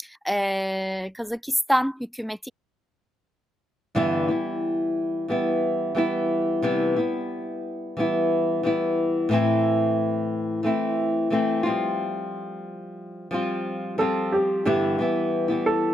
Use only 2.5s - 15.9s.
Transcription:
3.95 4.29 G2 medium
3.95 4.29 D3 medium
3.95 4.29 E3 medium
3.95 4.30 G3 medium
3.95 4.28 B3 medium
3.95 4.27 E4 medium
4.28 5.28 E3 soft
4.28 5.29 G3 soft
4.28 5.30 B3 soft
4.28 5.31 E4 soft
5.28 5.94 E3 soft
5.28 5.96 G3 soft
5.28 5.97 B3 medium
5.28 5.98 E4 medium
5.95 6.63 E3 medium
5.95 6.63 G3 medium
5.95 6.64 B3 medium
5.95 6.64 E4 medium
6.62 6.96 C3 medium
6.62 6.97 E3 medium
6.62 6.97 G3 medium
6.62 6.97 B3 medium
6.62 6.95 E4 medium
6.96 7.97 G3 soft
6.96 7.98 B3 soft
6.96 8.00 E4 soft
7.97 8.63 E3 medium
7.97 8.64 G3 soft
7.97 8.65 B3 medium
7.97 8.66 E4 medium
8.63 9.30 E3 medium
8.63 9.31 G3 medium
8.63 9.32 B3 soft
8.63 9.34 E4 medium
9.29 10.64 A2 medium
9.29 10.62 E3 medium
9.29 10.63 A3 medium
9.33 10.65 C4 medium
9.33 10.65 E4 medium
10.63 11.29 E3 medium
10.63 11.31 A3 soft
10.63 11.32 C4 medium
10.63 11.33 E4 medium
11.30 11.64 E3 soft
11.30 11.65 A3 medium
11.30 11.64 C4 medium
11.30 11.63 E4 medium
11.63 13.32 G3 soft
11.63 13.32 C4 medium
11.63 13.31 F4 medium
11.69 13.30 F3 soft
13.31 13.97 F3 medium
13.31 13.99 G3 medium
13.31 13.99 C4 medium
13.31 14.00 F4 medium
13.98 14.65 F3 medium
13.98 14.66 G3 medium
13.98 14.67 C4 medium
13.98 14.67 F4 medium
13.98 14.33 A4 medium
14.32 14.64 G4 medium
14.65 14.99 G2 medium
14.65 14.99 D3 medium
14.65 14.97 E3 medium
14.65 14.98 G3 medium
14.65 14.99 B3 medium
14.65 15.00 E4 medium
14.65 15.69 G4 medium
14.98 15.49 E3 medium
14.98 15.50 G3 soft
14.98 15.48 B3 medium
14.98 15.47 E4 medium
15.48 15.94 E3 soft
15.48 15.94 G3 soft
15.48 15.94 B3 soft
15.48 15.94 E4 soft
15.66 15.94 A4 medium

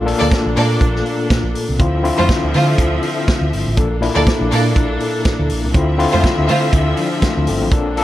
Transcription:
0.00 0.12 A#1 medium
0.00 1.82 A3 medium
0.00 1.78 A#3 medium
0.00 1.78 D4 medium
0.00 1.80 F4 medium
0.00 1.78 A4 medium
0.05 0.71 A#2 medium
0.05 0.71 A#3 medium
0.05 0.72 D4 medium
0.05 0.72 A4 medium
0.05 open hi-hat medium
0.20 0.30 D2 medium
0.20 0.30 A#3 medium
0.20 0.30 A4 medium
0.20 0.30 D5 loud
0.31 kick loud
0.31 snare loud
0.31 closed hi-hat medium
0.46 0.54 A#1 medium
0.56 0.76 A#2 medium
0.56 0.78 A#3 medium
0.56 0.77 A4 medium
0.56 0.77 D5 loud
0.56 open hi-hat medium
0.81 1.00 A#1 medium
0.81 kick loud
0.81 closed hi-hat medium
0.95 snare soft
1.06 open hi-hat soft
1.30 1.41 A#2 medium
1.30 kick loud
1.30 snare loud
1.30 closed hi-hat medium
1.43 1.53 A#1 loud
1.55 open hi-hat medium
1.69 1.78 C2 medium
1.78 2.10 D2 loud
1.78 1.96 D3 medium
1.78 3.75 D3 medium
1.78 3.75 F3 medium
1.78 3.75 C4 medium
1.78 1.96 C4 medium
1.78 1.96 E4 medium
1.78 1.97 F4 medium
1.78 3.75 E5 medium
1.78 kick loud
1.78 closed hi-hat medium
2.03 2.69 D3 medium
2.03 2.69 C4 medium
2.03 2.69 E4 medium
2.03 2.69 F4 medium
2.03 open hi-hat medium
2.18 2.28 F2 medium
2.18 2.28 A3 medium
2.18 2.28 F4 loud
2.18 2.28 C5 loud
2.29 kick loud
2.29 snare loud
2.29 closed hi-hat medium
2.43 2.52 D2 medium
2.54 2.74 D3 medium
2.54 2.75 A3 medium
2.54 2.75 F4 medium
2.54 2.75 C5 medium
2.54 open hi-hat medium
2.78 2.98 D2 medium
2.78 kick loud
2.78 closed hi-hat medium
3.03 open hi-hat medium
3.28 kick loud
3.28 snare loud
3.28 closed hi-hat medium
3.41 3.50 D2 medium
3.53 3.64 G1 medium
3.53 open hi-hat medium
3.67 3.75 A1 medium
3.76 4.07 A#1 loud
3.76 3.93 A#2 medium
3.76 5.72 A#3 medium
3.76 3.94 A#3 medium
3.76 5.72 D4 medium
3.76 3.94 D4 medium
3.76 5.73 A4 medium
3.76 3.94 A4 medium
3.76 kick loud
3.76 closed hi-hat medium
4.01 4.67 A#2 medium
4.01 4.67 A#3 medium
4.01 4.67 D4 medium
4.01 4.67 E4 loud
4.01 open hi-hat medium
4.15 4.25 D2 medium
4.15 4.25 A#3 loud
4.15 4.25 A4 medium
4.15 4.25 D5 loud
4.26 kick loud
4.26 snare loud
4.26 closed hi-hat medium
4.41 4.49 A#1 loud
4.52 4.71 A#2 loud
4.52 4.73 A#3 medium
4.52 4.73 A4 medium
4.52 4.72 D5 loud
4.52 open hi-hat medium
4.76 4.96 A#1 medium
4.76 kick loud
4.76 closed hi-hat medium
5.00 open hi-hat medium
5.25 kick loud
5.25 snare loud
5.25 closed hi-hat medium
5.39 5.48 D2 loud
5.49 5.64 A#1 medium
5.49 open hi-hat medium
5.64 5.73 C2 medium
5.74 6.04 D2 loud
5.74 5.91 D3 medium
5.74 7.70 D3 medium
5.74 7.70 F3 medium
5.74 5.91 C4 medium
5.74 7.70 C4 medium
5.74 5.92 E4 medium
5.74 5.92 F4 medium
5.74 7.70 E5 medium
5.74 kick loud
5.74 closed hi-hat medium
5.98 6.64 D3 medium
5.98 6.64 C4 medium
5.98 6.64 E4 medium
5.98 6.64 F4 loud
5.98 open hi-hat medium
6.12 6.22 F2 medium
6.12 6.22 A3 medium
6.12 6.22 F4 medium
6.12 6.22 C5 loud
6.24 kick loud
6.24 snare loud
6.24 closed hi-hat medium
6.38 6.47 D2 medium
6.48 6.69 D3 loud
6.48 6.69 A3 medium
6.48 6.69 F4 loud
6.48 6.69 C5 loud
6.48 open hi-hat medium
6.73 6.93 D2 medium
6.73 kick loud
6.73 closed hi-hat medium
6.97 7.22 F3 medium
6.97 7.21 D4 medium
6.97 open hi-hat soft
7.22 7.47 A3 medium
7.22 7.46 F4 medium
7.22 kick loud
7.22 snare loud
7.22 closed hi-hat medium
7.37 7.46 D2 medium
7.47 7.62 G1 loud
7.47 7.95 C4 medium
7.47 7.72 A4 medium
7.47 open hi-hat medium
7.62 7.72 A1 medium
7.71 8.01 A#1 loud
7.71 7.88 A#2 medium
7.71 8.03 A#3 medium
7.71 7.89 A#3 medium
7.71 8.03 D4 medium
7.71 7.89 D4 medium
7.71 8.03 A4 medium
7.71 7.89 A4 medium
7.71 kick loud
7.71 closed hi-hat medium
7.96 8.03 A#2 medium
7.96 8.03 A#3 medium
7.96 8.03 D4 medium
7.96 8.03 A4 loud
7.96 open hi-hat medium

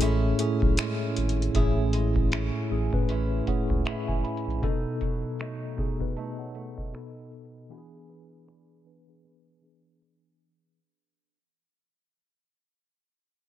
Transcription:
0.00 0.33 A1 medium
0.00 0.38 A2 loud
0.00 0.77 G#3 medium
0.00 0.39 A3 loud
0.00 0.40 C#4 loud
0.00 0.38 C#4 medium
0.00 0.78 E4 medium
0.00 0.41 G#4 loud
0.00 4.64 A4 medium
0.00 closed hi-hat medium
0.38 1.41 A2 medium
0.38 1.41 A3 medium
0.38 0.77 C#4 medium
0.38 1.41 C#4 medium
0.38 1.42 G#4 medium
0.38 closed hi-hat medium
0.62 0.76 B1 medium
0.62 kick medium
0.77 1.92 G#3 medium
0.77 2.31 C#4 medium
0.77 1.54 E4 medium
0.77 finger snap loud
0.77 closed hi-hat medium
1.17 1.49 G#1 medium
1.17 closed hi-hat soft
1.29 closed hi-hat soft
1.42 closed hi-hat soft
1.53 2.50 A1 loud
1.53 2.56 A2 loud
1.53 4.63 A2 medium
1.53 2.56 A3 loud
1.53 2.57 C#4 loud
1.53 2.32 E4 medium
1.53 2.57 G#4 loud
1.53 kick loud
1.53 closed hi-hat medium
1.93 2.31 G#3 medium
1.93 closed hi-hat medium
2.16 kick medium
2.32 3.08 G#3 medium
2.32 3.08 C#4 medium
2.32 3.09 E4 medium
2.32 finger snap loud
2.32 closed hi-hat medium
2.69 2.89 A1 medium
2.69 2.89 A2 medium
2.69 2.89 A3 medium
2.69 2.90 C#4 medium
2.69 2.90 G#4 medium
2.92 3.40 A2 medium
2.92 3.06 A2 medium
2.92 3.40 A3 medium
2.92 3.41 C#4 medium
2.92 3.41 B4 medium
2.92 kick medium
3.09 3.41 A1 medium
3.09 3.84 G#3 medium
3.09 3.46 C#4 medium
3.09 3.86 E4 medium
3.09 closed hi-hat medium
3.46 4.48 A2 medium
3.46 4.49 A3 medium
3.46 3.85 C#4 medium
3.46 4.49 C#4 medium
3.46 4.50 G#4 medium
3.46 3.83 F#5 medium
3.46 kick medium
3.46 closed hi-hat medium
3.70 3.83 C#2 medium
3.70 kick medium
3.85 3.95 F#1 soft
3.85 4.71 G#3 medium
3.85 4.72 C#4 medium
3.85 4.63 E4 medium
3.85 4.07 E5 medium
3.85 finger snap loud
3.85 closed hi-hat medium
4.08 4.22 F#1 medium
4.08 4.23 G#5 medium
4.08 kick medium
4.24 4.60 B5 medium
4.24 closed hi-hat soft
4.37 closed hi-hat soft
4.47 4.60 A#1 medium
4.47 closed hi-hat soft
4.62 5.64 B2 loud
4.62 6.92 B2 medium
4.62 5.64 B3 loud
4.62 4.70 D4 medium
4.62 5.40 D#4 medium
4.62 5.65 A4 loud
4.62 kick loud
4.62 closed hi-hat medium
4.69 5.68 D#4 loud
5.01 5.39 F#3 medium
5.01 kick medium
5.01 closed hi-hat medium
5.40 6.15 F#3 medium
5.40 6.16 A3 medium
5.40 6.17 D#4 medium
5.40 finger snap medium
5.40 closed hi-hat medium
5.77 5.96 B2 medium
5.77 5.97 B3 medium
5.77 5.97 D#4 medium
5.77 5.98 G#4 medium
5.77 kick medium
5.99 6.47 B2 medium
5.99 6.48 B3 medium
5.99 6.48 D#4 medium
5.99 6.17 B4 medium
5.99 kick medium
6.17 7.02 F#3 medium
6.17 6.54 A3 medium
6.17 7.03 D#4 medium
6.17 6.38 D#5 medium
6.17 6.38 A5 medium
6.17 closed hi-hat medium
6.39 6.76 C#5 medium
6.39 6.75 F#5 medium
6.55 7.02 A3 medium
6.55 closed hi-hat medium
6.77 6.93 A4 medium
6.77 7.14 D#5 medium
6.77 kick medium
6.92 7.61 B2 medium
6.92 7.79 B2 medium
6.92 7.61 B3 medium
6.92 7.61 D#4 medium
6.92 7.62 A4 medium
6.92 finger snap loud
6.92 closed hi-hat medium
7.32 closed hi-hat soft
7.45 closed hi-hat soft
7.58 closed hi-hat soft
7.69 8.71 E3 loud
7.69 11.20 E3 medium
7.69 8.72 B3 loud
7.69 8.72 D4 loud
7.69 7.78 F#4 medium
7.69 8.48 G#4 medium
7.78 8.76 G#4 loud
8.09 8.47 B3 medium
8.47 9.24 B3 medium
8.47 9.24 D4 medium
8.47 9.25 G#4 medium
8.47 finger snap medium
8.84 9.04 E3 medium
8.84 9.05 B3 medium
8.84 9.05 D4 medium
8.84 9.05 B4 medium
9.07 9.55 E3 medium
9.07 9.56 B3 medium
9.07 9.56 D4 medium
9.07 9.56 G#4 medium
9.24 10.01 B3 medium
9.24 9.62 D4 medium
9.24 10.02 G#4 medium
9.61 10.64 E3 medium
9.61 10.64 B3 medium
9.61 10.01 D4 medium
9.61 10.65 D4 medium
9.61 10.65 G#4 medium
10.01 11.37 B3 medium
10.01 11.37 D4 medium
10.01 11.37 G#4 medium
10.01 finger snap loud

